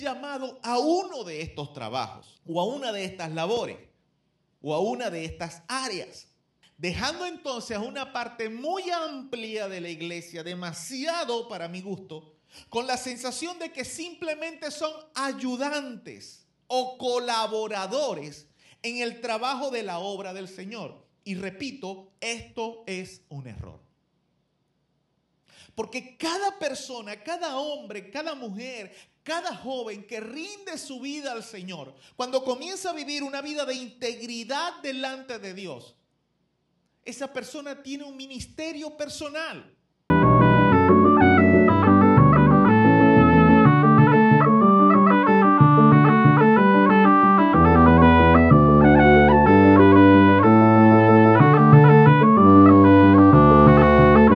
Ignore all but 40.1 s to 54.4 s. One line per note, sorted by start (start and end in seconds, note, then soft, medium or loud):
40.10 40.33 E3 soft
40.10 40.33 G3 soft
40.10 40.34 D4 soft
40.10 40.23 B4 medium
40.22 40.55 B1 medium
40.22 40.41 C#5 medium
40.39 40.53 E3 soft
40.39 40.54 G3 soft
40.39 40.54 D4 soft
40.39 40.72 B4 medium
40.54 40.68 E3 soft
40.54 40.68 G3 soft
40.54 40.68 D4 medium
40.71 41.03 F#2 soft
40.71 40.89 A4 medium
40.89 41.02 F#3 soft
40.89 41.03 A3 soft
40.89 41.03 D4 soft
40.89 41.05 C#5 medium
41.04 41.31 F#3 soft
41.04 41.31 A3 soft
41.04 41.31 D4 medium
41.04 41.17 D5 medium
41.17 41.53 F#2 medium
41.17 41.38 F#5 loud
41.17 41.21 A5 loud
41.37 41.52 F#3 soft
41.37 41.52 A3 soft
41.37 41.52 D4 soft
41.37 41.69 E5 medium
41.53 41.66 F#3 medium
41.53 41.66 A3 soft
41.53 41.66 D4 soft
41.69 42.01 G2 medium
41.69 41.83 E4 medium
41.83 42.00 G3 soft
41.83 42.00 B3 soft
41.83 42.00 D4 medium
41.83 41.87 A4 medium
41.87 42.01 G4 medium
42.01 42.28 G3 soft
42.01 42.29 B3 soft
42.01 42.29 D4 medium
42.01 42.18 A4 medium
42.17 42.50 D2 medium
42.17 42.33 C#5 loud
42.33 42.49 G3 soft
42.33 42.50 B3 soft
42.33 42.50 D4 soft
42.33 42.47 B4 medium
42.33 42.36 E5 medium
42.47 42.63 G3 medium
42.47 42.51 C#5 medium
42.51 42.64 B3 soft
42.51 42.64 D4 soft
42.51 42.65 G4 medium
42.65 42.99 A2 medium
42.65 43.65 A4 medium
42.65 42.68 B4 medium
42.85 42.98 E3 soft
42.85 42.98 A3 soft
42.85 42.98 C#4 medium
42.99 43.26 E3 soft
42.99 43.26 A3 soft
42.99 43.27 C#4 medium
43.16 43.48 E2 medium
43.33 43.47 E3 soft
43.33 43.47 A3 soft
43.33 43.48 C#4 soft
43.49 43.61 E3 soft
43.49 43.61 A3 soft
43.49 43.62 C#4 medium
43.65 43.97 D3 medium
43.65 43.82 F#4 medium
43.82 43.98 A3 medium
43.82 43.98 G4 medium
43.98 44.13 D3 medium
43.98 44.07 A4 medium
44.07 44.12 B4 medium
44.12 44.30 A3 medium
44.12 44.41 A4 medium
44.31 44.46 D3 soft
44.41 44.61 C#5 medium
44.41 44.45 E5 medium
44.46 44.61 A3 medium
44.61 44.93 G3 medium
44.61 44.90 D5 medium
44.79 44.94 D4 medium
44.90 45.06 C#5 medium
44.90 44.94 E5 medium
44.95 45.10 G3 medium
45.06 45.11 E5 medium
45.11 45.27 D4 medium
45.11 45.23 B4 medium
45.23 45.42 A4 medium
45.23 45.27 C#5 medium
45.28 45.43 G3 medium
45.42 45.59 D4 medium
45.42 45.58 G4 medium
45.58 45.90 D3 medium
45.58 45.92 D4 medium
45.77 45.92 A3 medium
45.92 46.07 D3 medium
45.92 46.05 F#4 medium
46.05 46.24 A3 medium
46.05 46.37 F#4 medium
46.05 46.08 A4 medium
46.25 46.40 D3 medium
46.37 46.56 A3 medium
46.37 46.57 A4 medium
46.37 46.41 B4 medium
46.57 46.88 G3 medium
46.57 46.86 B4 medium
46.74 46.89 D4 medium
46.86 47.04 G3 medium
46.86 47.05 A4 medium
46.86 46.90 C#5 medium
47.04 47.21 D4 medium
47.04 47.38 G4 loud
47.23 47.38 G3 soft
47.38 47.53 D4 medium
47.38 47.54 E4 medium
47.54 48.48 E2 medium
47.54 47.86 E3 medium
47.54 47.65 G4 medium
47.65 47.75 A4 medium
47.71 47.86 B3 medium
47.75 47.86 G4 loud
47.86 48.02 E3 medium
47.86 47.98 B4 medium
47.98 48.02 C#5 loud
48.02 48.19 B3 medium
48.02 48.35 B4 loud
48.20 48.34 E3 medium
48.35 48.50 B3 soft
48.35 48.50 E5 medium
48.50 49.45 D2 medium
48.50 49.44 D3 medium
48.50 48.81 D5 medium
48.68 48.83 A3 soft
48.81 48.98 D4 medium
48.81 48.95 F#5 medium
48.81 48.84 A5 medium
48.95 49.15 F#4 medium
48.95 49.29 F#5 loud
48.95 48.99 A5 loud
49.15 49.31 A4 soft
49.29 49.46 F#4 medium
49.29 49.46 A5 medium
49.29 49.32 B5 medium
49.46 50.42 G2 medium
49.46 50.12 G3 medium
49.46 49.76 A4 medium
49.64 49.79 D4 medium
49.76 49.94 G4 medium
49.76 49.92 B4 medium
49.76 49.80 C#5 medium
49.92 50.12 D4 medium
49.92 50.39 B4 loud
49.92 49.96 C#5 loud
50.14 50.28 G3 soft
50.28 50.43 D4 medium
50.39 51.35 A4 medium
50.39 50.43 C#5 medium
50.43 51.38 A2 medium
50.43 50.74 A3 medium
50.61 50.76 E4 medium
50.76 50.91 A3 medium
50.91 51.08 E4 medium
51.08 51.24 A3 medium
51.25 51.40 E4 medium
51.35 51.40 B4 medium
51.40 52.09 D3 medium
51.40 51.71 D3 medium
51.40 51.54 F#4 medium
51.54 51.72 A3 medium
51.54 51.73 G4 medium
51.54 51.57 A4 medium
51.72 51.88 D3 medium
51.72 51.84 A4 medium
51.84 51.89 B4 medium
51.89 52.05 A3 medium
51.89 52.06 A4 medium
52.06 52.21 D3 soft
52.06 52.23 B4 medium
52.21 52.36 A3 medium
52.21 52.37 C#5 medium
52.37 53.31 G2 medium
52.37 52.69 G3 medium
52.37 52.66 D5 medium
52.55 52.69 D4 medium
52.66 52.84 C#5 medium
52.66 52.69 E5 medium
52.70 52.85 G3 medium
52.84 53.02 D4 medium
52.84 53.14 B4 medium
53.02 53.17 G3 medium
53.14 53.32 D4 medium
53.14 53.34 G4 medium
53.14 53.18 C#5 medium
53.33 54.27 D2 medium
53.33 53.64 D3 medium
53.33 53.68 D4 loud
53.51 53.65 A3 medium
53.66 53.81 D3 medium
53.66 53.77 F#4 medium
53.77 53.98 A3 soft
53.77 53.82 A4 medium
53.82 54.16 F#4 medium
53.98 54.13 D3 soft
54.14 54.29 A3 medium
54.14 54.28 A4 medium
54.28 54.35 G2 medium
54.28 54.35 G3 medium
54.28 54.35 B4 medium
54.28 54.32 C#5 medium